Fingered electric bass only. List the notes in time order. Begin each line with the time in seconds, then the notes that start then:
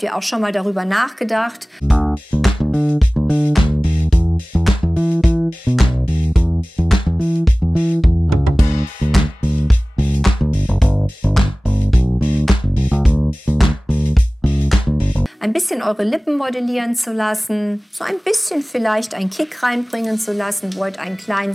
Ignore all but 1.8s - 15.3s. Already playing: C#2
1.90 D2
2.33 D2
2.60 D2
2.74 D3
3.16 D2
3.29 D3
3.58 D2
3.84 D#2
4.13 E2
4.55 E2
4.83 E2
4.96 E3
5.24 E3
5.67 B2
5.80 B1
6.08 D#2
6.36 E2
6.78 E2
7.06 E2
7.19 E3
7.62 E2
7.75 E3
8.04 E2
8.31 C#2
8.59 D2
9.01 D2
9.43 D2
9.98 C#2
10.41 D2
10.53 G1
10.69 F#1
10.82 G1
11.24 G1
11.65 G1
11.93 B1
12.21 D2
12.64 F#1
12.77 C2
12.91 C#2
13.05 D2
13.48 D2
13.89 D2
14.44 C#2
14.87 D2
15.00 G1
15.15 F#1